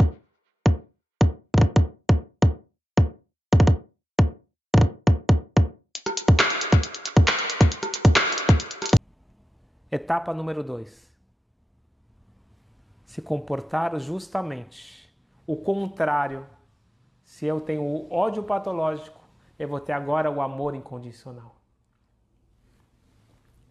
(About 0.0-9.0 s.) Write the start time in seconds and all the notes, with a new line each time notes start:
0.66 kick
1.21 kick
1.54 kick
1.58 kick
1.61 kick
1.76 kick
2.09 kick
2.42 kick
2.97 kick
3.53 kick
3.60 kick
3.67 kick
4.19 kick
4.74 kick
4.78 kick
4.81 kick
5.07 kick
5.29 kick
5.57 kick
5.95 closed hi-hat
6.06 cross-stick, closed hi-hat
6.17 closed hi-hat
6.28 kick
6.39 cross-stick, clap, closed hi-hat
6.50 closed hi-hat
6.61 closed hi-hat
6.72 kick, closed hi-hat
6.83 closed hi-hat
6.95 closed hi-hat
7.06 closed hi-hat
7.17 kick
7.28 clap, closed hi-hat
7.39 closed hi-hat
7.50 closed hi-hat
7.61 kick, closed hi-hat
7.72 closed hi-hat
7.83 cross-stick, closed hi-hat
7.94 closed hi-hat
8.05 kick, closed hi-hat
8.16 cross-stick, clap, closed hi-hat
8.32 closed hi-hat
8.38 closed hi-hat
8.49 kick, closed hi-hat
8.60 closed hi-hat
8.71 closed hi-hat
8.82 cross-stick, closed hi-hat
8.86 closed hi-hat
8.89 closed hi-hat
8.93 kick, closed hi-hat